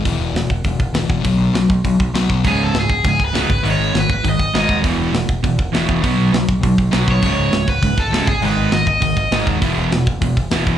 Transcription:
<<
  \new Staff \with { instrumentName = "Overdriven electric guitar" } { \time 4/4 \key e \major \tempo 4 = 201 r1 | r1 | gis'8 a'8 gis'4 gis'8 b'4. | cis''4 b'8 b'8 dis''4 dis''8. r16 |
r1 | r2. r8 cis''8~ | cis''4. b'4 a'4 gis'8 | b'4 dis''8 dis''2 r8 |
r1 | }
  \new Staff \with { instrumentName = "Distorted electric guitar" } { \clef bass \time 4/4 \key e \major <e, b, e>4 <e, b,>8 r8 <e, b,>8 r8 <e, b, e>4 | <b, fis b>4 <b, fis>8 r8 <b, fis>8 r8 <b, fis b>4 | <cis, gis, cis>4 <cis, gis,>8 r8 <cis, gis,>8 r8 <cis, gis, cis>8 r8 | <gis, dis gis>4 <gis, dis>8 r8 <gis, dis>8 r8 <gis, dis gis>4 |
<e, b, e>4 <e, b,>8 r8 <e, b,>8 r8 <e, b, e>4 | <b, fis b>4 <b, fis>8 r8 <b, fis>8 r8 <b, fis b>4 | <cis, gis, cis>4 <cis, gis,>8 r8 <cis, gis,>8 r8 <cis, gis, cis>8 r8 | <gis, dis gis>4 <gis, dis>8 r8 <gis, dis>8 r8 <gis, dis gis>4 |
<e, b, e>4 <e, b,>8 r8 <e, b,>8 r8 <e, b, e>4 | }
  \new Staff \with { instrumentName = "Distorted electric guitar" } { \clef bass \time 4/4 \key e \major r1 | r1 | <cis, gis, cis>4 <cis, gis,>8 r8 <cis, gis,>8 r8 <cis, gis, cis>8 r8 | <gis, dis gis>4 <gis, dis>8 r8 <gis, dis>8 r8 <gis, dis gis>4 |
<e, b, e>4 <e, b,>8 r8 <e, b,>8 r8 <e, b, e>4 | <b, fis b>4 <b, fis>8 r8 <b, fis>8 r8 <b, fis b>4 | <cis, gis, cis>4 <cis, gis,>8 r8 <cis, gis,>8 r8 <cis, gis, cis>8 r8 | <gis, dis gis>4 <gis, dis>8 r8 <gis, dis>8 r8 <gis, dis gis>4 |
<e, b, e>4 <e, b,>8 r8 <e, b,>8 r8 <e, b, e>4 | }
  \new Staff \with { instrumentName = "Picked electric bass" } { \clef bass \time 4/4 \key e \major e,,8 e,,8 e,,8 e,,8 e,,8 e,,8 e,,8 e,,8 | b,,8 b,,8 b,,8 b,,8 b,,8 b,,8 b,,8 b,,8 | cis,,8 cis,,8 cis,,8 cis,,8 cis,,8 cis,,8 cis,,8 gis,,8 | gis,,8 gis,,8 gis,,8 gis,,8 gis,,8 gis,,8 gis,,8 dis,,8 |
e,,8 e,,8 e,,8 e,,8 e,,8 e,,8 e,,8 e,,8 | b,,8 b,,8 b,,8 b,,8 b,,8 b,,8 b,,8 b,,8 | cis,,8 cis,,8 cis,,8 cis,,8 cis,,8 cis,,8 cis,,8 gis,,8 | gis,,8 gis,,8 gis,,8 gis,,8 gis,,8 gis,,8 gis,,8 dis,,8 |
e,,8 e,,8 e,,8 e,,8 e,,8 e,,8 e,,8 e,,8 | }
  \new DrumStaff \with { instrumentName = "Drums" } \drummode { \time 4/4 <hho bd>4 <hho sn>8 bd8 <hho bd>8 bd8 <hho sn>8 bd8 | <hho bd>4 <hho sn>8 bd8 <hho bd>8 bd8 <hho sn>8 bd8 | <hho bd>4 <hho sn>8 bd8 <hho bd>8 bd8 <hho sn>8 bd8 | hho4 <hho sn>8 bd8 <hho bd>8 bd8 <hho sn>8 bd8 |
<hho bd>4 <hho sn>8 bd8 <hho bd>8 bd8 <hho sn>8 bd8 | <hho bd>4 <hho sn>8 bd8 <hho bd>8 bd8 <hho sn>8 bd8 | <hho bd>4 <hho sn>8 bd8 <hho bd>8 bd8 <hho sn>8 bd8 | hho4 <hho sn>8 bd8 <hho bd>8 bd8 <hho sn>8 bd8 |
<hho bd>4 <hho sn>8 bd8 <hho bd>8 bd8 <hho sn>8 bd8 | }
>>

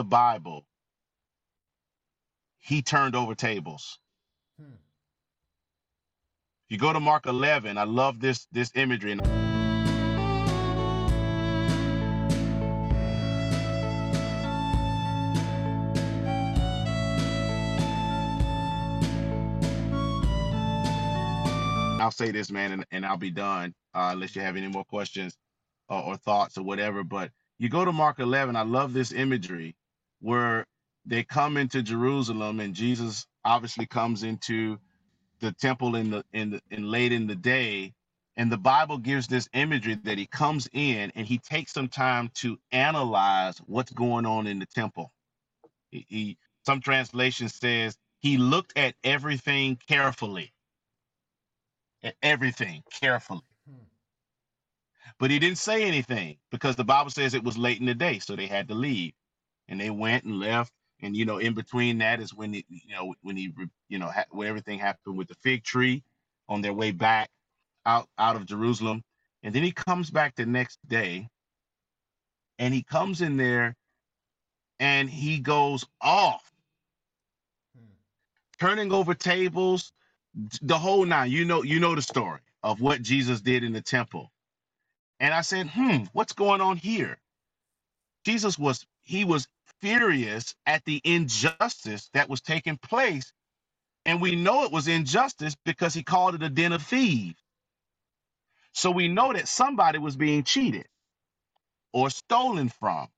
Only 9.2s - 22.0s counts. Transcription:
<<
  \new Staff \with { instrumentName = "Violin" } { \time 3/4 \key a \mixolydian \tempo 4 = 98 e'4. g'8 fis'8 fis'8 | e'2 r4 | e''2 e''8 a''8~ | a''4. r4 g''8 |
fis''8 e''4. a''4 | a''4 r4. cis'''8 | b''8 a''4. d'''4 | }
  \new Staff \with { instrumentName = "Vibraphone" } { \time 3/4 \key a \mixolydian cis''4 cis''4 cis''4 | cis''4 cis''4 cis''4 | cis''4 cis''4 cis''4 | cis''4 cis''4 cis''4 |
cis''4 cis''4 cis''4 | cis''4 cis''4 cis''4 | d''4 d''4 d''4 | }
  \new Staff \with { instrumentName = "Clean electric guitar" } { \time 3/4 \key a \mixolydian a,8 a8 cis'8 a'8 e'8 a'8 | a,8 a8 cis'8 a'8 e'8 a'8 | a,8 cis'8 e'8 a'8 e'8 cis'8 | a,8 cis'8 e'8 a'8 e'8 cis'8 |
a,8 cis'8 e'8 a'8 e'8 cis'8 | a,8 cis'8 e'8 a'8 e'8 cis'8 | d,8 a4 fis'4 a8 | }
  \new Staff \with { instrumentName = "Picked electric bass" } { \clef bass \time 3/4 \key a \mixolydian a,,2. | a,,2. | a,,2. | a,,2. |
a,,2. | a,,2. | a,,2. | }
  \new DrumStaff \with { instrumentName = "Drums" } \drummode { \time 3/4 <hh bd>4 <hh sn>4 <hh sn>4 | <hh bd>4 <hh sn>4 <hh sn>4 | <cymc bd>4 <hh sn>4 <hh sn>4 | <hh bd>4 <hh sn>4 <hh sn>4 |
<hh bd>4 <hh sn>4 <hh sn>4 | <hh bd>4 <hh sn>4 <hh sn>4 | <hh bd>4 <hh sn>4 <hh sn>4 | }
>>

